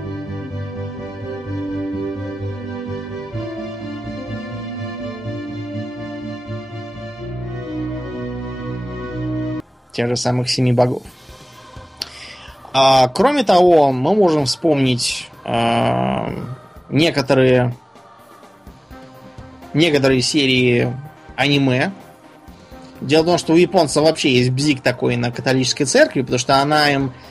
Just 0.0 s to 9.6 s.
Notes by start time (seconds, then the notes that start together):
Already playing: G2
0.02 G1 G2 D4 G4 B4 D5
0.26 G1 G2 D4 G4 B4 D5
0.39 C4
0.50 G1 G2 B3 G4 B4 D5
0.74 G1 G2 G4 B4 D5
0.97 G1 G2 D4 G4 B4 D5
1.20 G1 G2 C4 G4 B4 D5
1.35 B3
1.45 G1 G2 D4 G4 B4 D5
1.68 G1 G2 G4 B4 D5
1.92 G1 G2 G4 B4 D5
2.15 G1 G2 C4 G4 B4 D5
2.38 G1 G2 B3 G4 B4 D5
2.62 G1 G2 G4 B4 D5
2.85 G1 G2 G4 B4 D5
3.09 G1 G2 G4 B4 D5
3.32 A1 A2 E4 F4 D5 F5
3.56 A1 A2 F4 D5 F5
3.79 A1 A2 D4 F4 D5 F5
4.03 A1 A2 D4 F4 D5 F5
4.17 C4
4.26 A1 A2 B3 F4 D5 F5
4.49 A1 A2 F4 D5 F5
4.75 A1 A2 F4 D5 F5
4.98 A1 A2 A3 F4 D5 F5
5.23 A1 A2 D4 F4 D5 F5
5.47 A1 A2 F4 D5 F5
5.73 A1 A2 F4 D5 F5
5.97 A1 A2 F4 D5 F5
6.21 A1 A2 F4 D5 F5
6.45 A1 A2 F4 D5 F5
6.69 A1 A2 F4 D5 F5
6.93 A1 A2 F4 D5 F5
7.17 B1 B2 F4
7.43 F#4 B4 D#5
7.65 B1 B2 D#4
7.89 D#4 F#4 B4 D#5
8.01 C#4
8.12 B1 B2 B3
8.37 F#4 B4 D#5
8.60 B1 B2 D#4
8.83 C#4 F#4 B4 D#5
8.98 B3
9.08 B1 B2 D#4
9.32 F#4 B4 D#5
9.55 B1 B2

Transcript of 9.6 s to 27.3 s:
Тех же самых семи богов. А, кроме того, мы можем вспомнить а, некоторые некоторые серии аниме. Дело в том, что у японцев вообще есть бзик такой на католической церкви, потому что она им